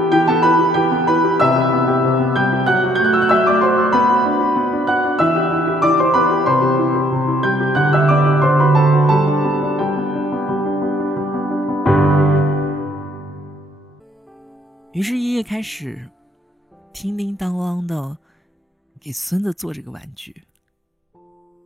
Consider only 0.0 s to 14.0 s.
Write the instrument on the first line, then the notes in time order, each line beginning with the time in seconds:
grand piano
Already playing: E3 G4 G5
0.12 E3 G4 G5
0.28 B3 A4 A5
0.43 E4 B4 B5
0.59 G4
0.74 E3 G4 G5
0.92 B3
1.07 E4 B4 B5
1.25 G4
1.40 C3 E5 E6
1.56 G4
1.72 B3
1.88 G4
2.04 C3
2.20 B3
2.36 G3 G5 G6
2.53 G4
2.66 F#3 F#5 F#6
2.84 F#4
2.95 G6
2.99 A3
3.04 F#6
3.13 F#4 E6
3.22 F#6
3.29 F#3 E5 E6
3.47 A3 D5 D6
3.61 F#4 C5 C6
3.78 A3
3.92 B3 B4 B5
4.10 F#4
4.25 D4
4.41 F#4
4.56 B3
4.73 D4
4.87 F#4 F#5 F#6
5.04 D4
5.19 E3 E5 E6
5.35 G4
5.52 E4
5.67 G4
5.82 E3 D5 D6
6.00 E4 C5 C6
6.14 B3 B4 B5
6.31 G4
6.46 C3 C5 C6
6.62 G4
6.79 E4
6.95 G4
7.12 C3
7.28 E4
7.43 G3 G5 G6
7.60 G4
7.75 D3 F#5 F#6
7.93 G4 E5 E6
8.08 B3 D5 D6
8.26 G4
8.42 D3 C5 C6
8.60 F#4 B4 B5
8.75 C4 A4 A5
8.93 F#4
9.09 G3 A4 A5
9.27 D4
9.45 B3
9.62 D4
9.79 G3 G4 G5
9.97 B3
10.15 D4
10.32 B3
10.49 G3
10.66 D4
10.82 B3
11.00 D4
11.17 G3
11.34 B3
11.50 D4
11.68 B3
11.86 G2 D3 B3 D4 G4 B4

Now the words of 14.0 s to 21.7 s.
于是爷爷开始叮叮当啷的给孙子做这个玩具。